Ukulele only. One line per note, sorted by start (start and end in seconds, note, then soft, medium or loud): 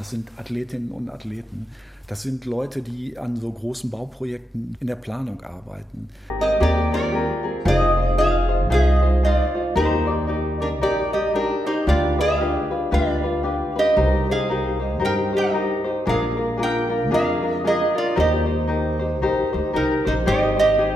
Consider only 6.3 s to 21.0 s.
6.39 6.59 C4 soft
6.39 6.60 G#4 soft
6.39 6.60 A#4 soft
6.60 6.92 C4 medium
6.60 6.91 G4 medium
6.60 6.91 G#4 medium
6.60 6.90 A#4 medium
6.92 7.12 C4 soft
6.92 7.13 G#4 soft
6.92 7.11 A#4 medium
7.12 7.44 C4 medium
7.12 7.43 G4 medium
7.12 7.43 G#4 medium
7.12 7.42 A#4 medium
7.43 7.65 C4 soft
7.43 7.64 G#4 soft
7.43 7.65 A#4 soft
7.65 7.97 D#4 medium
7.65 7.97 F4 medium
7.65 7.97 G#4 medium
7.65 7.96 C5 medium
7.97 8.17 D#4 soft
7.97 8.17 F4 soft
7.97 8.18 C5 medium
8.17 8.49 D#4 medium
8.17 8.48 F4 medium
8.17 8.49 G#4 medium
8.17 8.48 C5 medium
8.49 8.69 D#4 soft
8.49 8.69 F4 soft
8.49 8.70 C5 medium
8.70 9.02 D#4 medium
8.70 9.02 F4 medium
8.70 9.02 G#4 medium
8.70 9.01 C5 medium
9.02 9.23 D#4 soft
9.02 9.24 F4 soft
9.02 9.23 C5 medium
9.23 9.55 D#4 medium
9.23 9.55 F4 medium
9.23 9.55 G#4 medium
9.23 9.54 C5 medium
9.55 9.74 D#4 soft
9.55 9.76 F4 soft
9.55 9.76 C5 soft
9.75 10.07 D#4 medium
9.75 10.06 G4 medium
9.75 10.07 A#4 medium
9.75 10.06 D5 medium
10.07 10.27 D#4 soft
10.07 10.27 G4 soft
10.07 10.28 D5 medium
10.27 10.60 D#4 medium
10.27 10.60 G4 medium
10.27 10.59 A#4 medium
10.27 10.59 D5 medium
10.60 10.81 D#4 soft
10.60 10.81 G4 soft
10.60 10.81 D5 soft
10.81 11.13 D#4 medium
10.81 11.13 G4 medium
10.81 11.13 A#4 medium
10.81 11.12 D5 medium
11.13 11.33 D#4 soft
11.13 11.34 G4 soft
11.13 11.34 D5 medium
11.34 11.66 D#4 medium
11.34 11.66 G4 medium
11.34 11.65 A#4 medium
11.34 11.65 D5 medium
11.66 11.87 D#4 soft
11.66 11.86 G4 soft
11.66 11.87 D5 soft
11.87 12.18 D4 medium
11.87 12.18 F4 medium
11.87 12.18 G4 medium
11.87 12.18 B4 medium
12.19 12.39 D4 soft
12.19 12.40 F4 soft
12.19 12.40 B4 medium
12.40 12.71 D4 medium
12.40 12.70 F4 medium
12.40 12.71 G4 medium
12.40 12.70 B4 medium
12.71 12.91 D4 soft
12.71 12.91 F4 soft
12.71 12.92 B4 soft
12.91 13.23 D4 medium
12.91 13.24 F4 medium
12.91 13.23 G4 medium
12.91 13.22 B4 medium
13.23 13.43 D4 soft
13.23 13.44 F4 soft
13.23 13.44 B4 medium
13.43 13.76 D4 medium
13.43 13.75 F4 medium
13.43 13.75 G4 medium
13.43 13.75 B4 medium
13.76 13.97 D4 soft
13.76 13.97 F4 soft
13.76 13.97 B4 medium
13.96 14.29 D#4 medium
13.96 14.28 G4 medium
13.96 14.28 A#4 medium
13.96 14.28 C5 medium
14.29 14.49 D#4 soft
14.29 14.50 G4 soft
14.29 14.50 C5 medium
14.49 14.80 D#4 medium
14.49 14.79 G4 medium
14.49 14.81 A#4 medium
14.49 14.78 C5 medium
14.80 14.99 D#4 soft
14.80 15.00 G4 soft
14.80 15.00 C5 soft
15.00 15.33 D#4 medium
15.00 15.33 G4 medium
15.00 15.32 A#4 medium
15.00 15.32 C5 medium
15.33 15.53 D#4 soft
15.33 15.53 G4 soft
15.33 15.54 C5 medium
15.54 15.85 D#4 medium
15.54 15.84 G4 medium
15.54 15.85 A#4 medium
15.54 15.83 C5 medium
15.84 16.06 D#4 soft
15.84 16.06 G4 soft
15.84 16.06 C5 medium
16.06 16.37 D4 medium
16.06 16.36 F4 medium
16.06 16.38 G#4 medium
16.06 16.36 A#4 medium
16.37 16.57 D4 soft
16.37 16.58 F4 soft
16.37 16.58 A#4 medium
16.57 16.90 D4 medium
16.57 16.89 F4 medium
16.57 16.90 G#4 medium
16.57 16.88 A#4 medium
16.89 17.10 D4 soft
16.89 17.10 F4 soft
16.89 17.11 A#4 soft
17.11 17.43 D4 medium
17.11 17.42 F4 medium
17.11 17.43 G#4 medium
17.11 17.41 A#4 medium
17.42 17.64 D4 soft
17.42 17.64 F4 soft
17.42 17.64 A#4 medium
17.64 17.95 D4 medium
17.64 17.94 F4 medium
17.64 17.96 G#4 medium
17.64 17.93 A#4 medium
17.95 18.15 D4 soft
17.95 18.16 F4 soft
17.95 18.14 A#4 soft
18.15 18.46 D#4 medium
18.15 18.46 G4 medium
18.15 18.48 A#4 medium
18.15 18.45 C5 medium
18.46 18.67 D#4 soft
18.46 18.67 G4 soft
18.46 18.68 C5 medium
18.67 19.00 D#4 medium
18.67 18.99 G4 medium
18.67 19.00 A#4 medium
18.67 18.98 C5 medium
18.99 19.21 D#4 soft
18.99 19.22 G4 soft
18.99 19.21 C5 medium
19.22 19.54 D#4 medium
19.22 19.53 G4 medium
19.22 19.53 A#4 medium
19.22 19.52 C5 medium
19.53 19.73 D#4 soft
19.53 19.74 G4 medium
19.53 19.74 C5 medium
19.73 20.06 D#4 medium
19.73 20.05 G4 medium
19.73 20.05 A#4 medium
19.73 20.04 C5 medium
20.05 20.25 D#4 soft
20.05 20.25 G4 medium
20.05 20.26 C5 medium
20.26 20.57 D#4 medium
20.26 20.56 G4 medium
20.26 20.57 G#4 medium
20.26 20.55 C5 medium
20.57 20.77 D#4 soft
20.57 20.78 G4 soft
20.57 20.79 C5 medium
20.78 20.96 D#4 medium
20.78 20.96 G4 medium
20.78 20.96 G#4 medium
20.78 20.96 C5 medium